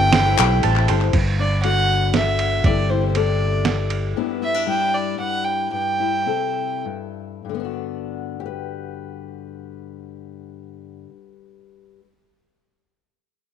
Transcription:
Already playing: G1 G2 G3 A3 C4 E4 G4 A4 C5 E5 G5 A5
0.12 G3 A3 C4 E4 G4 A4 C5 E5 C6, snare, ride
0.38 B1 A3 E4 G4 C5 E5 G5, clap
0.63 A1 G3 A3 C4 E4 G4 A4 C5 E5 A5, ride
0.76 clap
0.88 G1 A3 C4 E4 G4 A4 C5 G5 C6, ride
1.01 clap
1.13 G1 G2, kick, crash, ride
1.39 D4 D5
1.63 D3 F#4 F#5, ride
2.14 D3 E5, snare, ride
2.39 ride
2.64 G1 G2 C3 G3 E4 A4 D5, kick, ride
2.90 E4 C5
3.08 C5
3.15 C3 A4 D5, ride
3.65 G2, snare, ride
3.90 ride
4.16 G2 G3 B3 D4 E4
4.42 B3 E5
4.54 D4
4.67 G3 E4 G5
4.94 D5
5.18 G2 F#5
5.44 G5
5.72 G2 G5
6.00 E4
6.26 C3 A4
6.85 G2
7.45 G2
7.49 D3
7.54 B3
7.60 D4
7.65 F#4
8.40 G4
8.46 B4

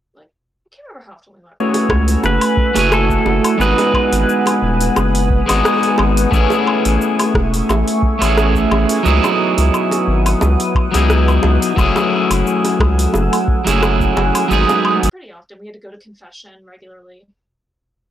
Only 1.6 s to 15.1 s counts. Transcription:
Already playing: A3 C#4 E4 F#4 G#4 C#5 F#5 G#5 E6
1.74 open hi-hat, high bongo, cabasa
1.89 C#2, kick, cross-stick, low woodblock
2.08 open hi-hat, cabasa
2.24 F#1 B4, high bongo, cabasa
2.41 open hi-hat, cabasa, low woodblock
2.57 kick
2.74 F#1 A3 C#4 E4 F#4, open hi-hat, high bongo, cabasa
2.79 G#5
2.92 A4, cross-stick, cabasa, low woodblock
3.10 kick, cabasa
3.26 F#1, high bongo
3.44 open hi-hat, cabasa, low woodblock
3.58 G#1 G#3 B3 D#4 F#4 B4 D#6, cabasa
3.62 G#4
3.78 open hi-hat, high bongo, cabasa
3.94 kick, low woodblock
4.12 G#1, open hi-hat, cabasa
4.29 cabasa
4.46 open hi-hat, high bongo, cabasa, low woodblock
4.62 D#1
4.81 open hi-hat, cabasa
4.96 F#1, high bongo, cabasa, low woodblock
5.15 open hi-hat, cabasa
5.30 kick
5.46 G#1 G#3 B3 D#4 F#4, open hi-hat, high bongo, cabasa, low woodblock
5.51 G#4
5.65 cross-stick, cabasa
5.83 open hi-hat, cabasa
5.98 G#1, high bongo, low woodblock
6.17 open hi-hat, cabasa
6.31 A1 A3 B3 C#4 E4 E5 G#5 C#6, kick, cabasa
6.35 G#4
6.50 high bongo, cabasa
6.67 low woodblock
6.85 A1, open hi-hat, cabasa
7.01 cabasa
7.19 open hi-hat, high bongo, cabasa, low woodblock
7.34 E1, kick, cross-stick
7.54 open hi-hat, cabasa
7.69 A1, high bongo, cabasa, low woodblock
7.88 open hi-hat, cabasa
8.03 kick
8.19 A1 A3 B3 C#4 E4, open hi-hat, high bongo, cabasa, low woodblock
8.24 G#4
8.37 cross-stick, cabasa
8.55 kick, cabasa
8.71 A1, high bongo, low woodblock
8.89 open hi-hat, cabasa
9.03 C#2 F#3 B3 D#4 E4 B4 F#5 D#6, cabasa
9.08 G#4
9.24 high bongo, cabasa, low woodblock
9.58 C#2, open hi-hat, cabasa
9.74 cabasa, low woodblock
9.91 open hi-hat, high bongo, cabasa
10.08 G#1
10.26 open hi-hat, cabasa, low woodblock
10.41 C#2, high bongo, cabasa
10.60 open hi-hat, cabasa
10.75 kick, low woodblock
10.91 C#2 F#3 B3 D#4 E4, open hi-hat, high bongo, cabasa
10.96 G#4
11.10 cross-stick, cabasa
11.28 cabasa, low woodblock
11.43 C#2, high bongo
11.62 open hi-hat, cabasa
11.76 F#1 F#3 A3 C#4 E4 G#5 E6, kick, cabasa, low woodblock
11.81 G#4
11.96 high bongo, cabasa
12.31 F#1, open hi-hat, cabasa, low woodblock
12.47 cabasa
12.64 open hi-hat, high bongo, cabasa
12.80 C#2, kick, cross-stick, low woodblock
12.99 open hi-hat, cabasa
13.14 F#1, high bongo, cabasa
13.33 open hi-hat, cabasa, low woodblock
13.48 kick
13.64 F#1 F#3 A3 C#4 E4, open hi-hat, high bongo, cabasa
13.69 G#4
13.83 cross-stick, cabasa, low woodblock
14.00 kick, cabasa
14.17 F#1, high bongo
14.35 open hi-hat, cabasa, low woodblock
14.48 G#1 F#3 G#3 B3 D#4 G#4 B5 D#6, cabasa
14.53 G#4
14.69 high bongo, cabasa
14.85 low woodblock
15.03 G#1, open hi-hat, cabasa

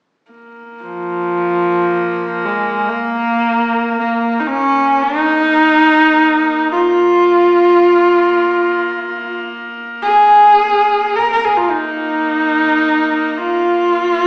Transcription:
0.31 A#3
0.84 F3
2.45 G#3
2.89 A#3
3.99 A#3
4.40 D#4
4.47 C#4
5.02 D#4
5.47 A#3
6.72 F4
10.03 G#4
10.63 A#3
11.16 A#4
11.32 A#4
11.45 G#4
11.57 F4
11.70 D#4
13.38 F4

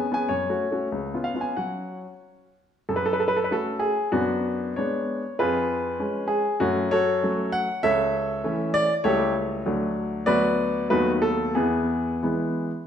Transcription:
Already playing: G#5
0.12 B3 C#4 G#4 G#5
0.29 F#2 C#5
0.49 A3 C#4 F#4
0.71 A3 C#4 F#4
0.92 C#2
1.14 B3 C#4 F4
1.24 F5
1.34 B3 C#4 F4
1.41 G#5
1.57 F#3 C#4 F#4 F#5
2.89 F#2 A4
2.96 B4
3.06 A4
3.13 B4
3.20 A4
3.28 B4
3.36 A4
3.44 B4
3.51 A3 C#4 F#4 A4
3.79 G#4
4.12 F#2 B3 D4 F#4
4.76 G#3 B3 D4 C#5
5.39 F2 F4 G#4 B4
6.00 G#3 C#4
6.28 G#4
6.60 F#2 A3 C#4 F#4
6.91 F#4 A4 C#5
7.23 F#3 A3 C#4
7.52 F#5
7.83 C#2 A4 C#5 E5
8.44 E3 A3 C#4
8.74 D5
9.04 C#2 G3 A3 E4 G4 A4 C#5
9.65 D2 F#3 A3 D4
10.26 D2 F#3 B3 F#4 B4 D5
10.90 D#2 F#3 A3 B3 D#4 F#4 B4
11.22 A4
11.55 E2 B3 E4 G#4
12.23 E3 G#3 B3

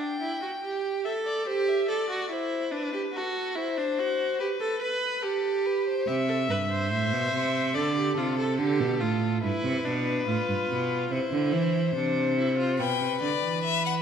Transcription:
Already playing: D4
0.00 G5
0.21 E4
0.42 F#4
0.61 G4
1.04 A4 E5
1.25 D5
1.47 G4 C5
1.68 E5
1.89 A4 D5
2.10 F#4
2.30 E4 C5
2.71 D4 B4
2.93 G4
3.13 F#4 A4
3.55 E4 C5
3.78 D4
3.99 F#4
4.40 G4 B4
4.60 A4
4.82 B4
5.23 G4 A4
5.66 B4
5.87 C5
6.07 C3 G4 E5
6.29 A4
6.49 G2 B4
6.71 C5
6.92 A2 E5
7.13 B2
7.34 C3
7.74 D3 A4 D5
7.97 G4
8.17 C3 F4 A4
8.38 A4
8.59 D3 G4
8.80 B2
9.00 A2 F4
9.42 G2 E4 B4
9.64 C3
9.85 B2 D4
10.27 A2 F4
10.49 G2
10.69 B2
11.11 C3 E4 C5
11.32 D3
11.52 E3
11.95 C3 D4
12.37 E4
12.57 F4
12.79 B2 B4 G5
13.01 C3
13.21 D3 D5
13.43 E3
13.63 E5
13.86 F#5

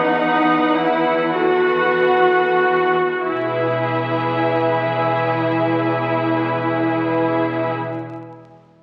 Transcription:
Already playing: E2 D#4 B4 F#5
0.76 E4
1.32 F#4 A4 B4 F#5
3.27 E1 E2 E4 G#4 B4 E5

